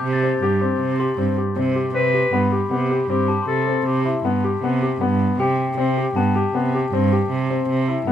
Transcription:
0.00 0.40 C3 medium
0.00 0.19 G4 medium
0.00 1.53 G4 medium
0.00 0.19 A5 medium
0.00 0.21 D6 soft
0.00 0.32 G6 soft
0.13 0.44 A6 soft
0.23 0.40 C4 medium
0.42 0.78 G2 medium
0.42 0.59 G4 medium
0.61 0.95 C4 medium
0.80 1.16 C3 medium
0.99 1.16 G4 medium
0.99 2.10 C6 soft
1.18 1.37 G2 medium
1.18 1.35 C4 medium
1.37 1.54 G4 medium
1.56 1.93 C3 medium
1.56 1.73 C4 medium
1.75 1.93 G4 medium
1.94 2.31 C3 medium
1.94 2.12 C4 medium
1.94 2.48 B4 medium
2.14 2.31 G4 medium
2.33 2.69 G2 medium
2.33 2.50 B3 medium
2.33 3.48 B5 medium
2.52 2.69 G4 medium
2.71 3.08 C3 medium
2.71 2.88 B3 medium
2.71 3.07 G4 medium
2.91 3.08 G4 medium
3.09 3.46 G2 medium
3.09 3.27 C4 medium
3.09 3.45 G4 medium
3.28 3.63 G4 medium
3.28 4.43 A5 medium
3.43 4.55 C6 soft
3.47 3.84 C3 medium
3.47 3.83 A4 medium
3.67 4.01 C4 medium
3.86 4.22 C3 medium
3.86 4.22 G4 medium
4.05 4.22 E4 medium
4.24 4.61 G2 medium
4.24 4.42 B3 medium
4.44 4.61 G4 medium
4.62 4.99 C3 medium
4.62 4.80 B3 medium
4.82 4.99 G4 medium
5.01 5.37 G2 medium
5.01 5.35 B3 medium
5.39 5.76 C3 medium
5.39 5.73 G4 medium
5.39 6.54 G5 medium
5.78 6.14 C3 medium
5.78 5.95 C4 medium
5.97 6.14 G4 medium
6.16 6.52 G2 medium
6.16 6.33 B3 medium
6.16 7.30 A5 medium
6.35 6.52 G4 medium
6.54 6.90 C3 medium
6.54 6.71 B3 medium
6.74 6.91 G4 medium
6.93 7.29 G2 medium
6.93 7.10 C4 medium
7.12 7.46 G4 medium
7.31 7.67 C3 medium
7.50 7.84 C4 medium
7.69 8.05 C3 medium
7.88 8.05 E4 medium
8.07 8.12 G2 medium
8.07 8.12 B3 medium

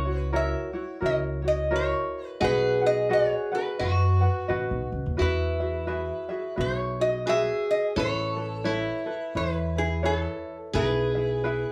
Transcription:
0.00 0.54 C#2 medium
0.00 2.49 F#4 medium
0.00 0.20 C#5 medium
0.05 0.32 E4 soft
0.05 0.32 F#4 soft
0.05 0.32 C#5 soft
0.20 0.36 B4 medium
0.33 0.73 E4 medium
0.33 0.74 F#4 medium
0.33 0.73 A#4 medium
0.33 0.72 C#5 medium
0.33 1.00 E5 medium
0.73 1.01 E4 medium
0.73 1.00 F#4 soft
0.73 1.00 C#5 medium
1.01 1.92 C#2 medium
1.01 1.43 E4 medium
1.01 1.43 F#4 medium
1.01 1.42 A#4 medium
1.01 1.41 C#5 medium
1.06 1.17 D#5 medium
1.42 1.70 E4 soft
1.42 1.70 F#4 soft
1.42 1.70 C#5 medium
1.48 1.74 D#5 medium
1.71 2.41 E4 medium
1.71 2.40 F#4 medium
1.71 2.40 A#4 medium
1.71 2.41 C#5 medium
1.76 2.28 C#5 medium
2.28 2.44 B4 medium
2.40 3.31 B1 medium
2.40 2.82 F#4 medium
2.40 3.79 G#4 loud
2.40 2.81 B4 medium
2.40 2.82 D#5 medium
2.40 2.80 F#5 medium
2.44 2.86 B4 medium
2.81 3.09 F#4 soft
2.81 3.09 B4 soft
2.81 3.10 F#5 soft
2.86 3.13 D#5 medium
3.09 3.52 F#4 medium
3.09 3.51 B4 medium
3.09 3.51 D#5 medium
3.09 3.50 F#5 medium
3.13 3.54 C#5 medium
3.52 3.78 F#4 soft
3.52 3.79 B4 soft
3.52 4.46 B4 medium
3.52 3.79 F#5 medium
3.79 4.25 F#2 medium
3.79 4.21 F#4 medium
3.79 4.87 F#4 medium
3.79 4.21 B4 medium
3.79 4.21 D#5 medium
3.79 4.20 F#5 medium
4.21 4.47 F#4 soft
4.21 4.48 B4 soft
4.21 4.49 F#5 soft
4.48 4.68 A1 medium
4.48 5.17 F#4 medium
4.48 5.17 B4 medium
4.48 5.16 D#5 medium
4.48 5.18 F#5 medium
4.71 4.89 B1 medium
4.92 5.04 C#2 medium
5.06 5.18 D#2 medium
5.17 6.10 E2 medium
5.17 7.33 E4 medium
5.17 5.60 F#4 medium
5.17 5.60 G#4 medium
5.17 5.59 B4 medium
5.17 5.59 E5 medium
5.22 6.60 B4 medium
5.60 5.86 F#4 soft
5.60 5.87 G#4 soft
5.60 5.87 E5 soft
5.87 6.29 F#4 medium
5.87 6.29 G#4 medium
5.87 6.29 B4 medium
5.87 6.28 E5 medium
6.29 6.56 F#4 soft
6.29 6.56 G#4 medium
6.29 6.57 E5 medium
6.56 7.48 B1 medium
6.56 6.99 F#4 medium
6.56 6.99 G#4 medium
6.56 6.98 B4 medium
6.56 6.99 E5 medium
6.61 7.02 C#5 medium
7.00 7.25 F#4 soft
7.00 7.26 G#4 soft
7.00 7.26 D#5 medium
7.26 7.96 F#4 medium
7.26 7.92 G#4 loud
7.26 7.96 G#4 medium
7.26 7.97 B4 medium
7.26 7.70 E5 medium
7.71 7.98 D#5 medium
7.96 8.87 A1 medium
7.96 8.37 E4 medium
7.96 8.68 A4 loud
7.96 8.35 A4 medium
7.96 8.36 B4 medium
7.96 8.36 C#5 medium
7.96 9.37 C#5 medium
8.36 8.63 E4 soft
8.36 8.64 A4 soft
8.36 8.64 B4 soft
8.64 9.07 E4 medium
8.64 10.80 E4 medium
8.64 9.05 A4 medium
8.64 9.05 B4 medium
8.64 9.06 C#5 medium
9.06 9.34 E4 soft
9.06 9.34 A4 medium
9.06 9.35 B4 medium
9.35 10.25 E2 medium
9.35 9.77 E4 medium
9.35 9.78 A4 medium
9.35 9.76 B4 medium
9.35 9.79 B4 medium
9.35 9.77 C#5 soft
9.77 10.03 E4 soft
9.77 10.05 G#4 medium
9.77 10.03 B4 soft
10.03 10.73 E4 medium
10.03 10.74 A4 medium
10.03 10.57 A4 medium
10.03 10.74 B4 medium
10.03 10.73 C#5 medium
10.73 11.64 B1 medium
10.73 11.15 E4 medium
10.73 11.71 G#4 loud
10.73 11.15 G#4 medium
10.73 11.16 B4 medium
10.73 11.71 B4 medium
10.73 11.14 E5 medium
11.15 11.43 E4 soft
11.15 11.43 G#4 soft
11.15 11.43 E5 medium
11.44 11.71 E4 medium
11.44 11.71 G#4 medium
11.44 11.71 B4 medium
11.44 11.71 E5 medium

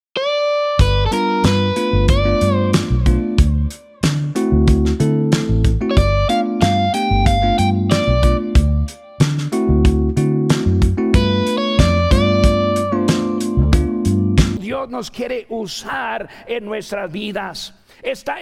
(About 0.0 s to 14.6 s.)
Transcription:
0.17 0.81 D5 medium
0.79 1.06 G1 medium
0.79 1.04 B4 medium
0.79 kick medium
0.79 closed hi-hat medium
1.06 1.12 A4 soft
1.11 1.67 G3 medium
1.11 1.67 B3 medium
1.11 1.68 D4 medium
1.11 1.68 F4 medium
1.11 1.45 A#4 medium
1.11 closed hi-hat soft
1.44 1.70 G2 medium
1.44 2.05 B4 medium
1.44 snare medium
1.44 closed hi-hat medium
1.76 2.18 A3 medium
1.76 2.18 B3 soft
1.76 2.18 D4 soft
1.76 2.19 F4 medium
1.76 closed hi-hat medium
1.93 2.32 G1 medium
2.08 2.56 D5 medium
2.08 kick medium
2.08 closed hi-hat medium
2.25 2.95 A3 medium
2.25 2.95 B3 medium
2.25 2.95 D4 medium
2.25 2.95 F4 medium
2.41 2.81 G2 medium
2.41 closed hi-hat medium
2.56 2.70 C5 medium
2.73 snare medium
2.73 closed hi-hat medium
2.90 3.17 B1 medium
3.06 3.38 A3 medium
3.06 3.38 B3 medium
3.06 3.38 D4 medium
3.06 3.39 F4 medium
3.06 kick medium
3.06 closed hi-hat soft
3.38 3.65 D2 medium
3.38 kick medium
3.38 closed hi-hat medium
3.70 closed hi-hat soft
4.03 4.29 D3 medium
4.03 snare medium
4.03 closed hi-hat medium
4.35 4.91 A3 medium
4.35 4.91 C4 medium
4.35 4.91 E4 medium
4.35 4.91 F#4 medium
4.35 closed hi-hat medium
4.52 4.91 D2 medium
4.67 kick medium
4.67 closed hi-hat medium
4.85 snare soft
5.00 5.40 D3 medium
5.00 5.69 A3 medium
5.00 5.70 C4 medium
5.00 5.70 E4 medium
5.00 5.70 A4 medium
5.00 closed hi-hat medium
5.32 snare medium
5.32 closed hi-hat medium
5.49 5.75 A1 medium
5.65 kick medium
5.65 closed hi-hat soft
5.81 5.97 A3 medium
5.81 5.97 C4 medium
5.81 5.97 E4 medium
5.81 5.97 F#4 medium
5.91 5.97 C#5 medium
5.97 6.23 G1 medium
5.97 6.27 D5 medium
5.97 kick medium
5.97 closed hi-hat medium
6.29 6.85 A3 medium
6.29 6.85 B3 medium
6.29 6.85 D4 medium
6.29 6.85 F4 medium
6.29 6.38 F5 medium
6.29 closed hi-hat soft
6.61 6.88 G2 medium
6.61 6.94 F5 medium
6.61 snare medium
6.61 closed hi-hat medium
6.94 7.36 A3 medium
6.94 7.36 B3 medium
6.94 7.36 D4 soft
6.94 7.36 G4 medium
6.94 7.26 G5 medium
6.94 closed hi-hat medium
7.11 7.50 G1 medium
7.26 7.58 F5 medium
7.26 kick medium
7.26 closed hi-hat medium
7.42 8.12 A3 medium
7.42 8.12 B3 medium
7.42 8.12 D4 medium
7.42 8.12 F4 medium
7.58 7.99 G2 medium
7.58 7.67 G5 medium
7.58 closed hi-hat medium
7.91 8.36 D5 medium
7.91 snare medium
7.91 closed hi-hat medium
8.07 8.34 B1 medium
8.23 8.55 A3 medium
8.23 8.55 B3 soft
8.23 8.55 D4 soft
8.23 8.56 F4 medium
8.23 kick medium
8.23 closed hi-hat medium
8.55 8.82 D2 medium
8.55 kick medium
8.55 closed hi-hat medium
8.88 closed hi-hat soft
9.20 9.46 D3 medium
9.20 snare medium
9.20 closed hi-hat medium
9.38 snare soft
9.52 10.08 A3 medium
9.52 10.08 C4 medium
9.52 10.08 E4 medium
9.52 10.09 F#4 loud
9.52 closed hi-hat medium
9.69 10.08 D2 medium
9.85 kick medium
9.85 closed hi-hat medium
10.17 10.57 D3 medium
10.17 10.87 A3 medium
10.17 10.87 C4 medium
10.17 10.87 E4 medium
10.17 10.87 F#4 medium
10.17 closed hi-hat soft
10.50 snare medium
10.50 closed hi-hat medium
10.66 10.92 F#2 medium
10.82 kick medium
10.82 closed hi-hat soft
10.97 11.12 A3 medium
10.97 11.14 C4 medium
10.97 11.14 E4 medium
10.97 11.14 F#4 medium
11.13 11.41 G2 medium
11.13 11.97 A3 medium
11.13 11.98 B3 soft
11.13 11.98 D4 medium
11.13 11.98 F4 medium
11.13 11.58 B4 medium
11.13 kick medium
11.13 closed hi-hat medium
11.47 closed hi-hat medium
11.58 11.79 C#5 medium
11.79 12.05 F2 medium
11.79 12.09 D5 medium
11.79 kick medium
11.79 snare medium
11.79 closed hi-hat medium
12.11 13.59 G2 medium
12.11 12.80 A3 medium
12.11 12.80 B3 medium
12.11 12.81 D4 medium
12.11 12.81 F4 medium
12.11 12.97 D5 medium
12.11 kick medium
12.11 closed hi-hat medium
12.44 kick medium
12.44 closed hi-hat medium
12.76 closed hi-hat medium
12.92 13.62 A3 medium
12.92 13.62 B3 medium
12.92 13.62 D4 medium
12.92 13.62 F4 medium
12.97 13.37 C5 medium
13.08 snare medium
13.08 closed hi-hat medium
13.40 closed hi-hat medium
13.57 13.83 D2 medium
13.72 14.56 A3 medium
13.72 14.56 B3 medium
13.72 14.57 D4 medium
13.72 14.57 F4 medium
13.72 kick loud
13.72 closed hi-hat medium
14.05 14.57 G2 medium
14.05 closed hi-hat medium
14.38 kick medium
14.38 snare medium
14.38 closed hi-hat medium

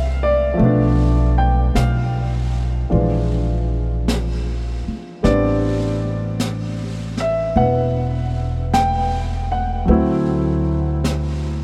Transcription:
0.00 0.55 C2 medium
0.00 0.60 E3 soft
0.00 0.58 G3 soft
0.00 0.56 A3 soft
0.00 0.58 C4 soft
0.00 0.59 D4 soft
0.00 0.25 E5 medium
0.00 0.61 F5 medium
0.00 0.61 G5 medium
0.23 1.35 D5 medium
0.54 2.88 F3 medium
0.54 2.90 A3 soft
0.54 brush sweep soft
0.59 1.71 B1 medium
0.59 2.92 B3 medium
0.65 2.89 D4 medium
1.38 1.76 G5 medium
1.75 2.87 B1 medium
1.75 4.04 F5 medium
1.75 brush sweep soft
1.75 snare soft
1.75 hi-hat pedal soft
2.90 4.84 A#1 medium
2.90 5.24 E3 soft
2.90 5.24 F3 soft
2.90 5.24 G#3 soft
2.90 5.24 D4 soft
2.90 brush sweep soft
4.08 brush sweep soft
4.08 snare soft
4.08 hi-hat pedal soft
4.88 muted upright bass stroke soft
5.23 7.53 A1 medium
5.23 9.88 G3 soft
5.23 7.54 B3 soft
5.23 9.88 C4 soft
5.23 9.89 D4 medium
5.23 6.36 D5 medium
5.23 brush sweep soft
5.23 snare soft
6.40 brush sweep soft
6.40 snare soft
6.40 hi-hat pedal medium
7.17 7.54 E5 medium
7.17 snare soft
7.56 9.84 E1 medium
7.56 9.88 B3 soft
7.56 8.76 F#5 medium
7.56 brush sweep soft
8.74 9.48 G5 medium
8.74 brush sweep soft
8.74 snare soft
8.74 hi-hat pedal soft
9.52 11.63 F#5 medium
9.85 11.63 D2 medium
9.85 11.63 F#3 medium
9.85 11.63 A3 soft
9.85 11.63 C4 soft
9.85 brush sweep soft
9.91 11.63 E4 medium
11.04 brush sweep soft
11.04 snare soft
11.04 hi-hat pedal soft

